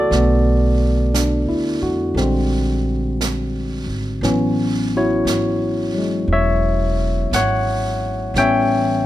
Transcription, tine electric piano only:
Already playing: C#3 E3 F#3 A3 B3 E4 F#4 A4 C#5 D5
0.09 D3 A3
0.14 B3
1.14 D4
1.49 E4
1.83 F#4
2.16 D3 G3 G#3 C4
4.23 E3 F#3 B3 C#4
4.97 E4 F#4 C#5
5.95 F#3 G#3
6.33 C#5 E5
7.34 C#5 F#5
8.36 E3 G3 B3 C#4 C#5 E5 G5

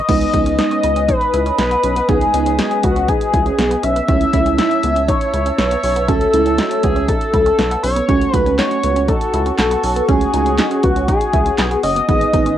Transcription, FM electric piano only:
0.09 G#3 B3 D#4
0.34 G#3 B3 D#4
0.59 G#3 B3 D#4
2.09 G#3 B3 D#4
2.34 G#3 B3 D#4
2.59 G#3 B3 F#4
4.09 A3 C#4 E4
4.34 A3 C#4 E4
4.59 A3 C#4 E4
6.08 A3 C#4 F#4
6.33 A3 C#4 E4
6.59 A3 C#4 F#4
8.09 A3 C#4 F#4
8.34 A3 C#4 F#4
8.59 A3 C#4 F#4
10.09 A3 C#4 F#4
10.34 A3 C#4 F#4
10.59 A3 C#4 F#4
12.08 B3 D#4 G#4
12.34 B3 D#4 G#4

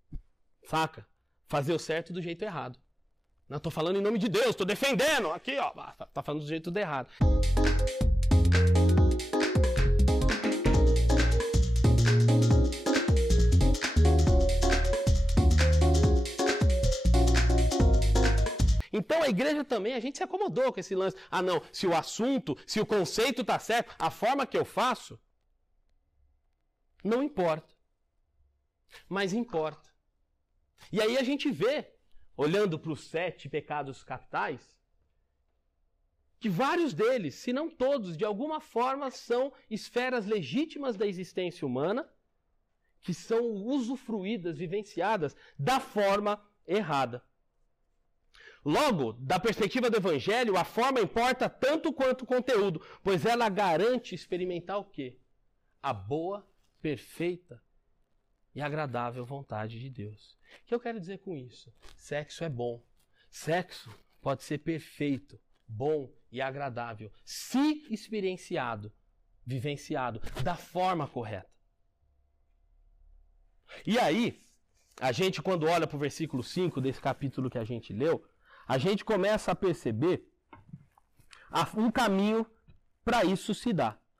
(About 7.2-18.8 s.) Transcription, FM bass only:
7.21 F1
8.01 F1
8.31 F2
8.45 F2
9.77 F1
9.86 F1
9.99 C2
10.21 F1
10.66 F1
10.74 A#1
11.54 A#1
11.84 A#2
11.98 A#2
13.30 A#1
13.38 A#1
13.52 F2
13.61 F1
13.96 D#2
14.27 D#1
15.07 D#1
15.37 D#2
15.51 D#2
16.83 D#1
17.05 A#1
17.80 G#1
18.60 G#1

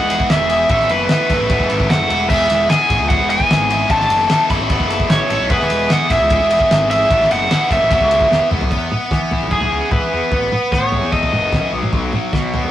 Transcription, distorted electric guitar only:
Already playing: B3 E4
0.10 E4 G#4
0.50 E4 G#4
0.69 B3 E4 A4
1.10 B3 E4 A4
1.31 E4 A4
1.51 B3 E4 A4
1.71 E4 A4
2.10 E4 A4
2.31 B3 E4 G#4
2.70 B3 E4 G#4
2.90 E4 G#4
3.10 B3 E4 G#4
3.29 E4 G#4
3.70 E4 G#4
3.90 B3 E4 A4
4.30 B3 E4 A4
4.51 E4 A4
4.71 B3 E4 A4
4.90 E4 A4
5.30 E4 A4
5.50 B3 E4 G#4
5.90 B3 E4 G#4
6.09 E4 G#4
6.30 B3 E4 G#4
6.50 E4 G#4
6.90 E4 G#4
7.11 B3 E4 A4
7.50 B3 E4 A4
7.70 E4 A4
7.91 F#3 B3 E4
8.11 B3 E4
8.51 B3 E4
8.72 B3
8.92 B3
9.12 B3
9.32 E4
9.51 G#4
9.72 B3
9.93 E4
10.12 B3
10.32 B3
10.52 B3
10.72 B3
10.93 E4
11.12 A4
11.32 B3
11.52 E4
11.72 F#3
11.93 F#3
12.14 F#3
12.33 F#3
12.54 B3

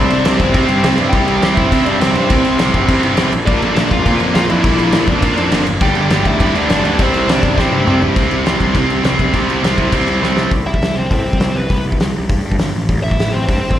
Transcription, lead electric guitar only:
Already playing: D4 D5
0.37 C4 C5
1.10 G4 G5
1.55 E4 E5
1.85 D4 D5
2.00 C4 C5
2.16 C4 C5
3.46 D4 D5
3.91 F4 F5
4.35 F4 F5
4.49 E4 E5
5.09 D4 D5
5.81 G4 G5
6.27 E4 E5
6.56 D4 D5
6.87 D4 D5
7.02 C4 C5
7.30 D4 D5
7.59 C4 C5
10.67 E4 E5
10.95 C4 C5
11.10 C4 C5
11.56 B3 B4
13.04 E4 E5
13.32 C4 C5
13.46 C4 C5

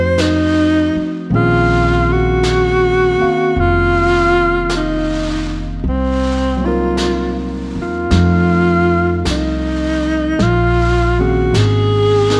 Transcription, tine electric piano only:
Already playing: F3 A3 C4 D#4 F#4
1.30 D#3 A#3 C4 C#4
1.35 G#4
3.19 A#3 C4 F5
6.57 F#3 A#3
6.62 C4 D#4
6.68 A#4
8.11 F3 A3 C4 D#4 A4
11.19 D#3 A#3 C4 C#4 G#4
12.30 C4 D#4 A#4

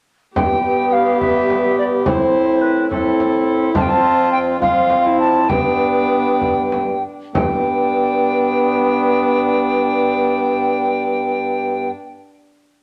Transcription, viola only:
0.37 G4
2.07 E4
2.91 E4
3.75 F4
4.62 F4
5.06 E4
5.49 D4
7.35 D4

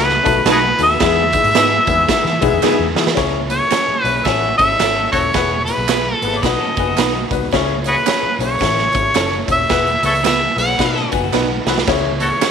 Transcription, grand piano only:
Already playing: A3 B3 D#4 F#4 A4
0.23 A3 B3 D#4 F#4 A4
0.46 A3 B3 D#4 F#4 A4
0.79 A3 B3 D#4 F#4 A4
1.01 G#3 B3 D#4 E4 G#4
1.34 G#3 B3 D#4 E4 G#4
1.56 G#3 B3 D#4 E4 G#4
1.88 G#3 B3 D#4 E4 G#4
2.08 G#3 B3 D#4 E4 G#4
2.41 G#3 B3 D#4 E4 G#4
2.62 G#3 B3 D#4 E4 G#4
2.95 G#3 B3 D#4 E4 G#4
3.15 C#4 E4 G#4 C#5
3.49 C#4 E4 G#4 C#5
3.72 C#4 E4 G#4 C#5
4.04 C#4 E4 G#4 C#5
4.26 C#4 E4 A4 C#5
4.59 C#4 E4 A4 C#5
4.80 C#4 E4 A4 C#5
5.12 C#4 E4 A4 C#5
5.34 B3 E4 G#4 B4
5.69 B3 E4 G#4 B4
5.89 B3 E4 G#4 B4
6.23 B3 E4 G#4 B4
6.44 B3 D#4 F#4 B4
6.78 B3 D#4 F#4 B4
6.98 B3 D#4 F#4 B4
7.31 B3 D#4 F#4 B4
7.53 C#4 E4 G#4 C#5
7.85 C#4 E4 G#4 C#5
8.06 C#4 E4 G#4 C#5
8.40 C#4 E4 G#4 C#5
8.61 C#4 E4 A4 C#5
8.94 C#4 E4 A4 C#5
9.15 C#4 E4 A4 C#5
9.48 C#4 E4 A4 C#5
9.69 B3 E4 G#4 B4
10.03 B3 E4 G#4 B4
10.24 B3 E4 G#4 B4
10.56 B3 E4 G#4 B4
10.79 B3 D#4 F#4 B4
11.11 B3 D#4 F#4 B4
11.33 B3 D#4 F#4 B4
11.66 B3 D#4 F#4 B4
11.87 C#4 E4 G#4 C#5
12.20 C#4 E4 G#4 C#5
12.41 C#4 E4 G#4 C#5

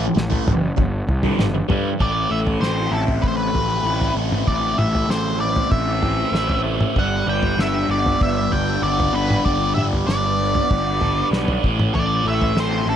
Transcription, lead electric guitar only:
2.02 D5
2.31 E5
2.61 C5
2.92 A4
3.22 B4
3.28 C5
3.37 B4
4.47 D5
4.78 E5
5.10 C5
5.40 D5
5.71 E5
6.99 F#5
7.29 G5
7.61 E5
7.91 D5
8.23 E5
8.52 G5
8.83 D5
9.14 B4
9.45 D5
9.75 E5
10.07 D5
11.95 D5
12.28 E5
12.60 C5
12.89 A4

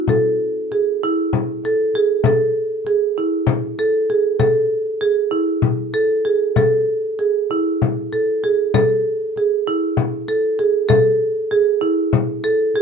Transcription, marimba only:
0.09 A4
0.72 G#4
1.03 E4
1.65 A4
1.95 G#4
2.26 A4
2.87 G#4
3.18 E4
3.79 A4
4.10 G#4
4.40 A4
5.01 G#4
5.31 E4
5.94 A4
6.25 G#4
6.57 A4
7.19 G#4
7.51 E4
8.13 A4
8.44 G#4
8.74 A4
9.37 G#4
9.67 E4
10.28 A4
10.59 G#4
10.89 A4
11.51 G#4
11.81 E4
12.44 A4
12.76 G#4

